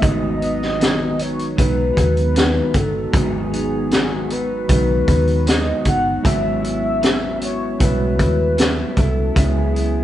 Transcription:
0.01 picked electric bass G#1, clean electric guitar G#2 D#3 F#3 B3 D#4, analog synth pad D#3 F#3 B3 F#4, tine electric piano G#3 D#4 F#4 A#4, soft synth lead D#5, kick, closed hi-hat
0.10 tine electric piano B4
0.40 clean electric guitar F#3 B3 D#4, closed hi-hat
0.62 snare
0.79 clean electric guitar G#2 D#3 F#3 B3 D#4, snare, closed hi-hat
1.18 clean electric guitar F#3 B3 D#4, soft synth lead C#5, closed hi-hat
1.39 closed hi-hat
1.56 picked electric bass B1, clean electric guitar D#3 F#3 B3 D#4, tine electric piano G#3 D#4 F#4 B4, soft synth lead B4, kick, closed hi-hat
1.94 picked electric bass D#2, clean electric guitar F#3 B3 D#4, kick
1.98 closed hi-hat
2.17 closed hi-hat
2.35 clean electric guitar G#2 D#3 F#3 B3 D#4, snare, closed hi-hat
2.74 picked electric bass G1, clean electric guitar F#3 B3 D#4, soft synth lead A4, kick, closed hi-hat
3.12 picked electric bass G#1, clean electric guitar G#2 D#3 F#3 B3 D#4, tine electric piano G#3 D#4 F#4 B4, soft synth lead G#4, kick, closed hi-hat
3.51 clean electric guitar F#3 B3 D#4, closed hi-hat
3.91 clean electric guitar G#2 D#3 F#3 B3 D#4, snare, closed hi-hat
4.30 clean electric guitar F#3 B3 D#4, soft synth lead B4, closed hi-hat
4.67 picked electric bass B1, clean electric guitar D#3 F#3 B3 D#4, tine electric piano G#3 D#4 F#4 B4, kick, closed hi-hat
5.08 picked electric bass D#2, clean electric guitar F#3 B3 D#4, kick, closed hi-hat
5.27 closed hi-hat
5.46 clean electric guitar G#2 D#3 F#3 B3 D#4, soft synth lead D#5, snare, closed hi-hat
5.85 picked electric bass G1, clean electric guitar F#3 B3 D#4, soft synth lead F#5, kick, closed hi-hat
6.22 picked electric bass G#1, clean electric guitar G#2 C#3 F#3 B3 E4, tine electric piano G#3 E4 F#4 C#5, analog synth pad C#4 E4, soft synth lead E5, kick, closed hi-hat
6.62 clean electric guitar F#3 B3 E4, closed hi-hat
7.01 clean electric guitar G#2 C#3 F#3 B3 E4, snare, closed hi-hat
7.40 clean electric guitar F#3 B3 E4, closed hi-hat
7.45 soft synth lead C#5
7.79 picked electric bass B1, clean electric guitar C#3 F#3 B3 E4, tine electric piano G3 E4 F#4 C#5, soft synth lead B4, kick, closed hi-hat
7.85 tine electric piano G#3
8.18 picked electric bass D#2, clean electric guitar F#3 B3 E4, kick, closed hi-hat
8.57 clean electric guitar G#2 C#3 F#3 B3 E4, snare, closed hi-hat
8.96 picked electric bass C2, clean electric guitar F#3 B3 E4, soft synth lead A4, kick, closed hi-hat
9.34 picked electric bass C#2, analog synth pad C#3 B3 E4, clean electric guitar C#3 G#3 B3 E4, tine electric piano G#3 C#4 E4 B4, soft synth lead G#4, kick, closed hi-hat
9.74 clean electric guitar G#3 B3 E4, closed hi-hat

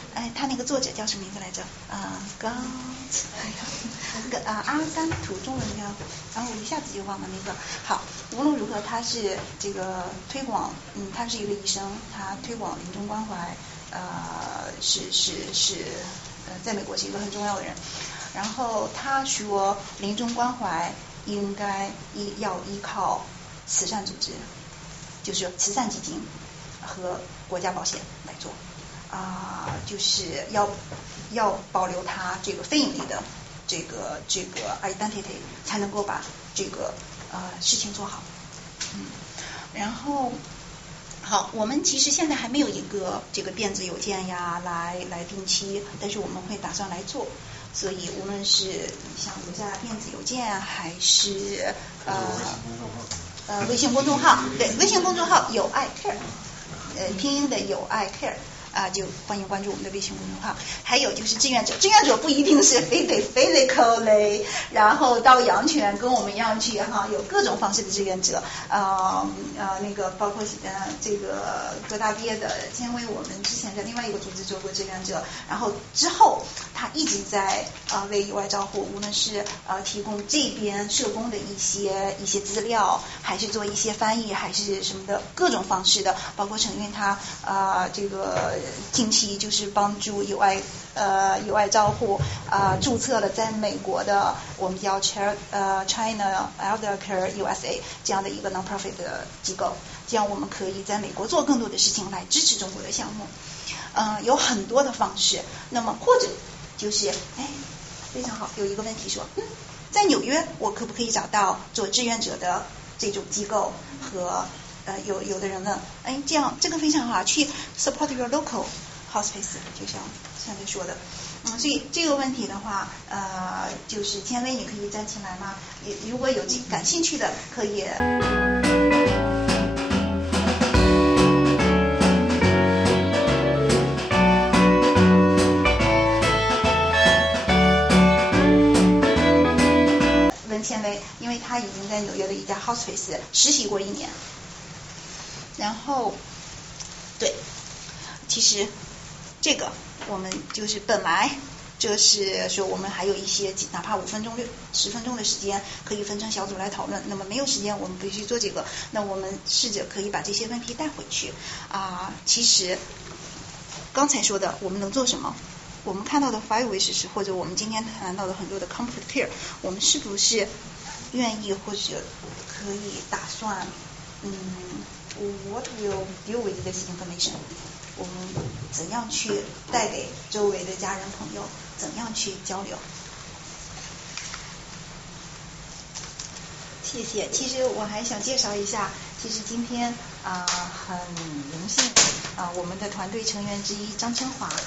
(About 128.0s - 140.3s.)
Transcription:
Already playing: pedal steel guitar B3 G#4
128.20 fretless electric bass B1, steel-string acoustic guitar E3 B3 D4 G#4, pedal steel guitar B3 G#4, brush sweep, kick, snare
128.63 steel-string acoustic guitar E3 B3 D4 G#4, pedal steel guitar D4 B4, kick, snare, hi-hat pedal
128.91 pedal steel guitar D4 B4, snare
129.05 fretless electric bass A1, steel-string acoustic guitar E3 G3 C#4 E4 A4, pedal steel guitar C#4 G4, brush sweep, kick, snare
129.48 steel-string acoustic guitar E3 G3 C#4 E4 A4, kick, snare, hi-hat pedal
129.76 snare
129.90 fretless electric bass E1, steel-string acoustic guitar E3 G3 C#4 E4 A4, brush sweep, kick, snare
130.32 steel-string acoustic guitar E3 G3 C#4 E4 A4, snare, hi-hat pedal
130.46 snare
130.60 snare
130.74 fretless electric bass D2, steel-string acoustic guitar D3 F#3 A3 C#4 F#4, pedal steel guitar D4 B4, fiddle F#4, brush sweep, kick, snare, crash
131.15 fretless electric bass C#2, steel-string acoustic guitar D3 F#3 A3 C#4 F#4, kick, snare, hi-hat pedal
131.44 snare
131.57 fretless electric bass D2, steel-string acoustic guitar D3 F#3 A3 C#4 F#4, pedal steel guitar C#4 A4, fiddle D4, brush sweep, kick, snare
132.00 fretless electric bass E2, steel-string acoustic guitar D3 F#3 A3 C#4 F#4, kick, snare, hi-hat pedal
132.29 snare
132.42 fretless electric bass F#2, steel-string acoustic guitar C#3 E3 A#3 C#4 F#4, pedal steel guitar C#4 A#4, fiddle E4, brush sweep, kick, snare
132.85 steel-string acoustic guitar C#3 E3 A#3 C#4 F#4, kick, snare, hi-hat pedal
133.12 electric slide guitar D5, snare
133.27 fretless electric bass C#2, steel-string acoustic guitar C#3 E3 A#3 C#4 F#4, electric slide guitar E5, brush sweep, kick, snare
133.41 electric slide guitar D5
133.55 electric slide guitar A4
133.69 steel-string acoustic guitar C#3 E3 A#3 C#4 F#4, electric slide guitar F#4, kick, snare, hi-hat pedal
133.97 snare
134.10 fretless electric bass B1, steel-string acoustic guitar B2 F#3 A3 D4 F#4, pedal steel guitar F#4 D5, fiddle A4, brush sweep, kick, snare
134.53 steel-string acoustic guitar B2 F#3 A3 D4 F#4, pedal steel guitar D4 B4, fiddle F#4, kick, snare, hi-hat pedal
134.81 snare
134.95 fretless electric bass F#2, steel-string acoustic guitar B2 F#3 A3 D4 F#4, pedal steel guitar D4 B4, fiddle F#4, brush sweep, kick, snare
135.37 steel-string acoustic guitar B2 F#3 A3 D4 F#4, kick, snare, hi-hat pedal
135.65 pedal steel guitar F#4 D5, fiddle A4, kick, snare
135.79 fretless electric bass A1, steel-string acoustic guitar C#3 E3 A3 C#4 A4, pedal steel guitar E4 C#5, fiddle A4, brush sweep, kick, snare
136.21 steel-string acoustic guitar C#3 E3 A3 C#4 A4, fiddle A4, pedal steel guitar A4 E5, kick, snare, hi-hat pedal
136.49 snare
136.63 fretless electric bass E1, steel-string acoustic guitar C#3 E3 A3 C#4 A4, fiddle A4, pedal steel guitar A4 E5, brush sweep, kick, snare
136.92 pedal steel guitar C#5 A5, fiddle E5
137.05 steel-string acoustic guitar C#3 E3 A3 C#4 A4, kick, snare, hi-hat pedal
137.34 snare
137.47 fretless electric bass D2, steel-string acoustic guitar D3 F#3 A3 D4 F#4, pedal steel guitar A4 F#5, fiddle D5, brush sweep, kick, snare
137.89 steel-string acoustic guitar D3 F#3 A3 D4 F#4, pedal steel guitar F#4 D5, fiddle A4, kick, snare, hi-hat pedal
138.17 snare
138.31 fretless electric bass A1, steel-string acoustic guitar D3 F#3 A3 D4 F#4, fiddle D4, pedal steel guitar D4 A4, brush sweep, kick, snare
138.74 steel-string acoustic guitar D3 F#3 A3 D4 F#4, kick, snare, hi-hat pedal
139.02 pedal steel guitar C#4 A4, fiddle E4, snare
139.15 fretless electric bass E2, steel-string acoustic guitar E3 B3 D4 G#4, pedal steel guitar D4 B4, fiddle E4, brush sweep, kick, snare
139.45 pedal steel guitar B3 G#4, fiddle E4
139.57 steel-string acoustic guitar E3 B3 D4 G#4, pedal steel guitar D4 B4, fiddle E4, kick, snare, hi-hat pedal
139.86 snare
139.99 fretless electric bass B1, steel-string acoustic guitar E3 B3 D4 G#4, pedal steel guitar D4 B4, fiddle E4, brush sweep, kick, snare

